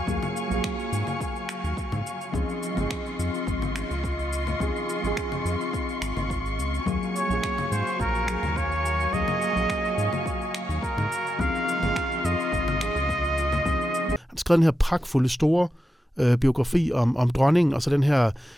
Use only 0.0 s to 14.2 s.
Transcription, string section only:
Already playing: F#3 F5 G#5 C#6
2.33 F4 D#5 C6 C#6
6.87 F#3 F5 G#5
11.39 F4 D#5 C6

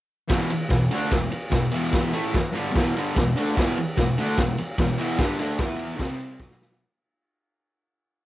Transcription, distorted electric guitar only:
0.28 E2 B2 E3
0.50 muted distorted electric guitar stroke
0.69 E2 B2
0.91 D3 A3 D4
1.12 E2 B2
1.30 muted distorted electric guitar stroke
1.50 E2 B2
1.72 E2 B2 E3
2.12 A2 E3 A3
2.33 muted distorted electric guitar stroke
2.52 G2 D3 G3
2.71 E2 B2 E3
2.95 G2 D3 G3
3.16 E2 B2
3.36 D3 A3 D4
3.55 E2 B2 E3
3.78 muted distorted electric guitar stroke
3.97 E2 B2
4.18 D3 A3 D4
4.37 E2 B2
4.59 muted distorted electric guitar stroke
4.79 E2 B2
4.99 E2 B2 E3
5.20 G2 D3 G3
5.40 D3 A3 D4
5.59 E3 B3 E4
5.98 C3 G3 C4
6.40 B2 F#3 B3

